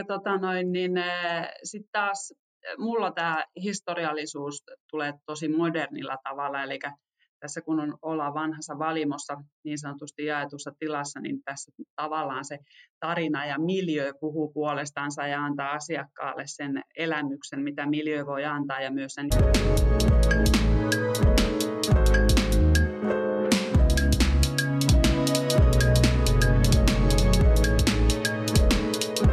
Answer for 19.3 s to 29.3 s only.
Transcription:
19.30 19.87 F#1 loud
19.30 19.35 B2 medium
19.30 20.08 B2 medium
19.30 19.37 A3 medium
19.30 21.91 A3 medium
19.30 22.83 D#4 medium
19.30 19.39 G#4 medium
19.30 21.91 G#4 medium
19.30 19.41 C#5 medium
19.30 21.91 C#5 medium
19.30 19.43 D#5 loud
19.30 closed hi-hat soft
19.35 20.04 B2 medium
19.35 20.03 A3 medium
19.35 20.05 G#4 medium
19.39 20.07 C#5 medium
19.39 20.08 D#5 medium
19.39 kick loud
19.54 snare loud
19.54 closed hi-hat soft
19.77 kick medium
19.77 closed hi-hat soft
19.85 20.07 B1 loud
20.00 closed hi-hat medium
20.04 20.76 A1 loud
20.04 21.91 A2 medium
20.04 21.17 A3 medium
20.04 21.19 G#4 medium
20.04 21.21 B4 medium
20.04 kick loud
20.10 21.22 C#5 medium
20.10 21.23 D#5 medium
20.23 closed hi-hat soft
20.31 claves medium
20.46 21.91 B4 medium
20.46 kick medium
20.46 closed hi-hat medium
20.54 snare loud
20.92 closed hi-hat medium
20.92 claves medium
21.15 closed hi-hat soft
21.19 21.44 E1 medium
21.19 21.88 A3 medium
21.19 21.89 G#4 medium
21.19 kick loud
21.23 21.90 B4 medium
21.23 21.91 C#5 medium
21.23 21.92 D#5 medium
21.38 snare loud
21.38 closed hi-hat medium
21.60 closed hi-hat soft
21.84 23.00 G#3 medium
21.84 closed hi-hat medium
21.90 22.59 G#1 loud
21.90 23.03 F#4 medium
21.90 23.05 A4 medium
21.90 kick loud
21.95 23.06 C5 loud
22.06 closed hi-hat soft
22.14 claves medium
22.29 kick medium
22.29 closed hi-hat medium
22.37 snare loud
22.52 closed hi-hat soft
22.60 22.83 D#2 loud
22.75 closed hi-hat medium
22.75 claves medium
23.02 23.71 G#3 medium
23.02 23.72 F#4 medium
23.07 23.73 A4 medium
23.07 23.75 C5 loud
23.52 snare medium
23.71 24.42 C#2 loud
23.71 24.84 C#3 medium
23.71 25.58 C#3 medium
23.71 24.86 B3 medium
23.71 kick loud
23.76 24.88 E4 medium
23.76 24.89 D#5 medium
23.90 closed hi-hat soft
23.97 open hi-hat medium
23.97 claves medium
24.05 26.33 C#4 medium
24.13 kick medium
24.13 closed hi-hat medium
24.20 snare loud
24.43 open hi-hat medium
24.58 25.58 E4 medium
24.58 26.33 B4 medium
24.58 26.33 D#5 medium
24.58 closed hi-hat medium
24.58 claves medium
24.81 25.54 C#3 medium
24.81 closed hi-hat soft
24.88 25.11 B1 medium
24.88 25.55 B3 medium
24.88 25.57 E4 medium
24.88 kick loud
24.88 open hi-hat medium
24.93 25.58 D#5 loud
25.04 snare loud
25.04 closed hi-hat medium
25.27 closed hi-hat soft
25.35 open hi-hat medium
25.50 26.67 B2 medium
25.50 closed hi-hat medium
25.56 26.26 B1 loud
25.56 27.41 B2 loud
25.56 26.69 A3 medium
25.56 26.71 G#4 medium
25.56 26.72 C#5 medium
25.56 kick loud
25.62 26.73 D#5 loud
25.73 closed hi-hat soft
25.80 29.24 G#4 loud
25.80 open hi-hat medium
25.80 claves medium
25.86 29.24 A3 medium
25.96 closed hi-hat medium
26.04 snare loud
26.26 27.17 F#1 loud
26.26 open hi-hat medium
26.32 29.24 C#5 medium
26.42 29.33 D#4 medium
26.42 closed hi-hat medium
26.42 claves medium
26.64 27.37 B2 medium
26.64 closed hi-hat soft
26.70 27.36 A3 medium
26.70 27.38 G#4 medium
26.70 kick loud
26.70 open hi-hat medium
26.74 27.40 C#5 medium
26.74 27.41 D#5 loud
26.88 snare loud
26.88 closed hi-hat medium
27.10 closed hi-hat soft
27.18 27.40 F#1 loud
27.18 open hi-hat medium
27.33 28.50 A3 medium
27.33 closed hi-hat medium
27.39 28.09 A1 loud
27.39 29.24 A2 medium
27.39 28.52 G#4 medium
27.39 28.54 B4 medium
27.39 28.55 C#5 medium
27.39 kick loud
27.45 28.56 D#5 medium
27.56 closed hi-hat soft
27.64 open hi-hat medium
27.64 claves medium
27.79 kick medium
27.79 closed hi-hat medium
27.87 snare loud
28.10 open hi-hat medium
28.25 29.24 B4 medium
28.25 closed hi-hat medium
28.25 claves medium
28.48 29.20 A3 medium
28.48 closed hi-hat soft
28.54 28.77 E1 medium
28.54 29.21 G#4 medium
28.54 29.23 B4 medium
28.54 29.23 C#5 medium
28.54 kick loud
28.54 open hi-hat medium
28.60 29.24 D#5 loud
28.71 snare loud
28.71 closed hi-hat medium
28.94 closed hi-hat soft
29.01 open hi-hat medium
29.17 29.33 G#3 medium
29.17 closed hi-hat medium
29.23 29.33 G#1 loud
29.23 29.33 F#4 medium
29.23 29.33 A4 medium
29.23 kick loud
29.28 29.33 C5 loud

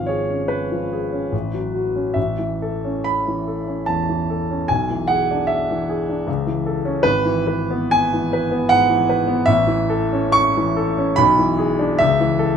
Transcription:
0.00 1.28 G#1 soft
0.00 0.23 F3 soft
0.00 1.35 F5 medium
0.06 0.42 G#4 soft
0.06 0.49 C#5 medium
0.30 0.96 C#4 soft
0.48 1.72 B4 medium
0.72 1.04 F3 soft
0.93 1.25 G#4 soft
1.12 1.33 C#4 soft
1.32 2.13 A1 soft
1.54 1.87 F#3 soft
1.74 2.08 F#4 soft
1.96 2.16 C#4 soft
2.14 4.65 A1 soft
2.14 3.05 E5 medium
2.39 2.75 E3 soft
2.62 2.98 A4 soft
2.84 3.51 C#4 soft
3.04 3.87 B5 medium
3.28 3.59 E3 soft
3.48 3.79 A4 soft
3.67 3.99 C#4 soft
3.86 4.21 E2 soft
3.86 4.69 A5 medium
4.09 4.41 E3 soft
4.30 4.62 A4 soft
4.50 4.70 C#4 soft
4.68 6.24 B1 medium
4.68 5.09 G#5 medium
4.90 5.22 E3 soft
5.08 5.42 G#4 soft
5.08 5.49 F#5 medium
5.31 5.94 D4 soft
5.47 6.64 E5 medium
5.71 6.01 E3 soft
5.89 6.20 G#4 soft
6.09 6.28 D4 soft
6.27 7.02 C#2 medium
6.47 6.77 E3 soft
6.66 6.97 A4 soft
6.85 7.05 C#4 medium
7.03 9.45 G#1 medium
7.03 7.46 B4 medium
7.25 7.62 E3 medium
7.47 7.84 B4 medium
7.70 8.37 B3 medium
7.91 8.71 G#5 loud
8.13 8.45 E3 soft
8.33 8.64 B4 medium
8.51 8.83 B3 medium
8.69 9.02 G#2 soft
8.69 9.47 F#5 loud
8.90 9.21 E3 medium
9.09 9.41 B4 medium
9.27 9.48 B3 medium
9.46 11.15 A1 medium
9.46 10.36 E5 loud
9.67 10.05 E3 medium
9.90 10.27 A4 medium
10.12 10.83 C#4 medium
10.32 11.18 C#6 loud
10.57 10.91 E3 medium
10.77 11.11 A4 medium
10.98 11.19 C#4 medium
11.16 11.97 B1 medium
11.16 11.99 B5 loud
11.38 11.72 E3 medium
11.58 11.92 G#4 medium
11.79 12.00 D4 medium
11.99 12.56 C#2 medium
11.99 12.56 E5 loud
12.20 12.52 E3 medium
12.39 12.56 A4 medium

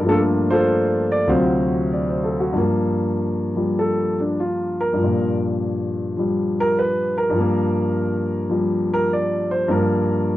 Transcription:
0.00 1.24 G2 soft
0.00 1.26 F3 medium
0.07 1.28 A3 soft
0.07 1.26 D4 medium
0.07 0.50 F4 medium
0.07 0.18 A4 medium
0.11 1.30 A#3 medium
0.50 1.26 F4 medium
0.50 1.26 A4 medium
0.50 1.11 C5 medium
1.12 1.30 D5 medium
1.27 2.55 D2 medium
1.27 2.55 C3 medium
1.27 2.56 F#3 medium
1.27 2.52 F4 soft
1.27 2.39 F#4 soft
1.27 2.08 C5 medium
1.27 2.56 F5 medium
1.93 2.23 D5 soft
2.09 2.36 C5 soft
2.24 2.43 A4 soft
2.40 2.61 F#4 soft
2.53 4.92 G2 medium
2.53 3.54 F3 medium
2.58 4.99 A#3 medium
3.55 4.95 F3 soft
3.55 4.98 G3 soft
3.79 4.18 A4 medium
4.20 4.38 D4 soft
4.40 4.79 F4 medium
4.81 5.36 A#4 medium
4.93 7.28 G2 soft
4.93 6.15 F3 soft
5.03 7.36 A#2 soft
6.17 7.32 F3 soft
6.17 7.34 G3 soft
6.60 6.77 A#4 medium
6.79 7.16 B4 medium
7.18 8.47 A#4 medium
7.30 9.66 G2 medium
7.30 8.48 F3 medium
7.40 9.68 A#3 medium
8.50 9.67 F3 soft
8.50 9.69 G3 soft
8.94 9.10 A#4 medium
9.13 9.50 D5 medium
9.51 9.69 C5 medium
9.68 10.37 G2 medium
9.68 10.37 F3 medium
9.68 10.37 A#3 medium
9.68 10.37 A#4 medium

